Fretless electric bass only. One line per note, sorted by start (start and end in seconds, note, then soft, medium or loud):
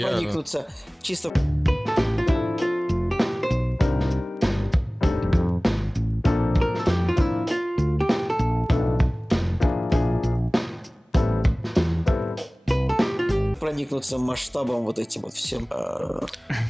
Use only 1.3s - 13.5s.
1.35 1.72 D2 medium
1.97 2.20 A1 medium
2.89 3.12 F1 medium
3.50 3.73 B1 medium
3.81 4.18 C2 medium
4.43 4.65 G1 medium
5.03 5.17 F1 medium
5.22 5.31 F1 medium
5.33 5.56 F2 loud
5.65 5.88 G#1 medium
5.95 6.18 A1 medium
6.25 6.62 A#1 medium
6.87 7.10 F2 medium
7.78 8.01 D2 medium
8.39 8.62 A#1 medium
8.70 9.07 B1 loud
9.31 9.54 F1 loud
9.92 10.15 A#1 medium
10.23 10.46 A#1 medium
11.15 11.52 A1 medium
11.77 11.99 E2 medium
12.68 12.91 C2 medium
13.29 13.52 G#1 medium